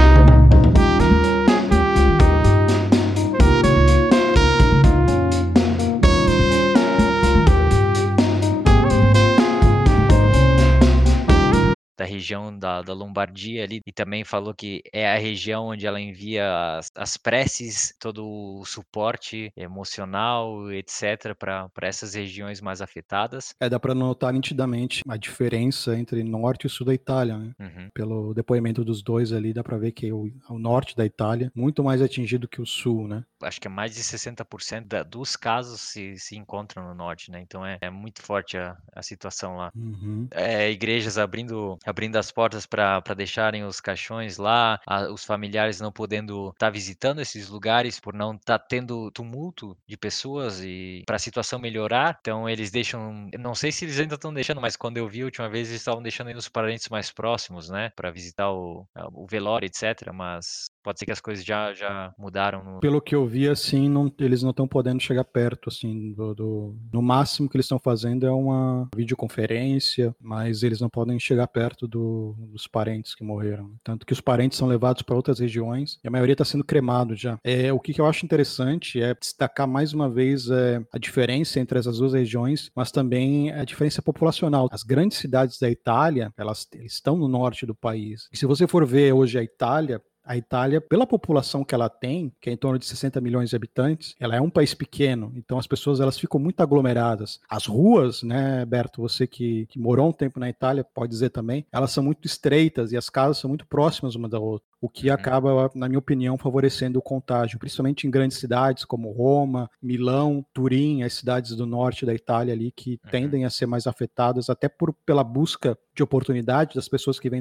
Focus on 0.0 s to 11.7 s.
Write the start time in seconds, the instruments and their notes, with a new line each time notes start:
Already playing: upright bass C2, tine electric piano A#3 C4 G5, trumpet D#4
0.03 tine electric piano G4
0.16 high tom
0.26 tine electric piano D#4, mid tom
0.51 tine electric piano D#4, floor tom
0.64 floor tom
0.73 upright bass D#2, tine electric piano G3 C#4 D#4 F4, trumpet G4, kick, closed hi-hat
0.99 upright bass D#3, trumpet A#4, snare, closed hi-hat
1.10 upright bass D#2
1.23 tine electric piano C#4, closed hi-hat
1.47 tine electric piano C#4, trumpet G#4, snare, closed hi-hat
1.71 upright bass D#2, trumpet G4, closed hi-hat
1.95 upright bass C#2, tine electric piano F4, closed hi-hat
2.08 upright bass D#3
2.20 upright bass D#2, trumpet D#4, tine electric piano G4, kick, closed hi-hat
2.44 upright bass G2, tine electric piano G4, closed hi-hat
2.68 snare, closed hi-hat
2.92 tine electric piano D#4, snare, closed hi-hat
3.16 tine electric piano D#4, closed hi-hat
3.34 trumpet C5
3.39 upright bass C#2, tine electric piano A#3 D#4 F4 G4, trumpet A#4, kick, closed hi-hat
3.63 upright bass C#3, trumpet C#5, closed hi-hat
3.75 upright bass C#2
3.88 tine electric piano F4, closed hi-hat
4.11 tine electric piano F4, trumpet C5, snare, closed hi-hat
4.36 upright bass C#2, trumpet A#4, kick, closed hi-hat
4.60 upright bass A#1, tine electric piano D#4, kick, closed hi-hat
4.72 upright bass C#3
4.83 upright bass C#2, tine electric piano D#4, trumpet F4, kick, closed hi-hat
5.07 upright bass F2, tine electric piano C#4, closed hi-hat
5.31 closed hi-hat
5.56 tine electric piano A#3, snare, closed hi-hat
5.79 tine electric piano A#3, closed hi-hat
6.01 upright bass D#2, tine electric piano G3 C#4 D#4 F4, trumpet C#5, kick, closed hi-hat
6.26 upright bass D#3, trumpet C5, closed hi-hat
6.39 upright bass D#2
6.51 tine electric piano C#4, closed hi-hat
6.75 tine electric piano C#4, trumpet A#4, snare, closed hi-hat
6.98 upright bass D#2, closed hi-hat
7.23 upright bass C#2, tine electric piano F4, closed hi-hat
7.35 upright bass D#3
7.47 upright bass D#2, tine electric piano G4, trumpet G4, kick, closed hi-hat
7.71 upright bass G2, tine electric piano G4, closed hi-hat
7.95 closed hi-hat
8.18 tine electric piano D#4, snare, closed hi-hat
8.42 tine electric piano D#4, closed hi-hat
8.65 upright bass G#1, tine electric piano A#3 C4 G4 G5, trumpet G#4, kick, closed hi-hat
8.85 trumpet C#5
8.90 upright bass G#2, trumpet C5, closed hi-hat
9.02 upright bass G#1
9.14 tine electric piano F4, trumpet C5, closed hi-hat
9.38 tine electric piano F4, trumpet G#4, snare, closed hi-hat
9.62 upright bass G#1, kick, closed hi-hat
9.86 upright bass G1, tine electric piano D#4, trumpet G4, kick, snare, closed hi-hat
9.97 upright bass G#2
10.09 upright bass G#1, tine electric piano D#4, trumpet C5, kick, closed hi-hat
10.33 upright bass C2, tine electric piano C#4, closed hi-hat
10.58 snare, closed hi-hat
10.81 tine electric piano C4, snare, closed hi-hat
11.05 tine electric piano C4, snare, closed hi-hat
11.28 upright bass D#2, tine electric piano G3 C#4 D#4 F4, trumpet G4, kick, closed hi-hat
11.52 upright bass D#3, trumpet A#4, closed hi-hat
11.63 upright bass D#2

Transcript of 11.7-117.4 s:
da região da, da Lombardia ali, e também falou que é a região onde ela envia as, as preces, todo o suporte emocional, etc., para essas regiões mais afetadas. É, dá para notar nitidamente a diferença entre norte e sul da Itália, né? Uhum. Pelo depoimento dos dois ali, dá para ver que o, o norte da Itália muito mais atingido que o sul, né? Acho que é mais de 60% da, dos casos se, se encontram no norte, né? Então é, é muito forte a, a situação lá. Uhum. É, igrejas abrindo abrindo as portas para deixarem os caixões lá, a, os familiares não podendo estar tá visitando esses lugares por não estar tá tendo tumulto de pessoas e para a situação melhorar. Então eles deixam, não sei se eles ainda estão deixando, mas quando eu vi a última vez eles estavam deixando aí os parentes mais próximos, né, para visitar o, o velório, etc. Mas pode ser que as coisas já, já mudaram. No... Pelo que eu vi, assim, não, eles não estão podendo chegar perto, assim, do, do, no máximo que eles estão fazendo é uma videoconferência, mas eles não podem chegar perto do, dos parentes que morreram. Tanto que os parentes são levados para outras regiões e a maioria está sendo cremado já. É, o que, que, eu acho interessante é destacar mais uma vez é, a diferença entre essas duas regiões, mas também a diferença populacional. As grandes cidades da Itália, elas estão no norte do país. E se você for ver hoje a Itália, a Itália, pela população que ela tem, que é em torno de 60 milhões de habitantes, ela é um país pequeno, então as pessoas elas ficam muito aglomeradas. As ruas, né, Berto, você que, que morou um tempo na Itália pode dizer também, elas são muito estreitas e as casas são muito próximas uma da outra. O que uhum. acaba, na minha opinião, favorecendo o contágio, principalmente em grandes cidades como Roma, Milão, Turim, as cidades do norte da Itália ali que uhum. tendem a ser mais afetadas até por pela busca de oportunidade das pessoas que vêm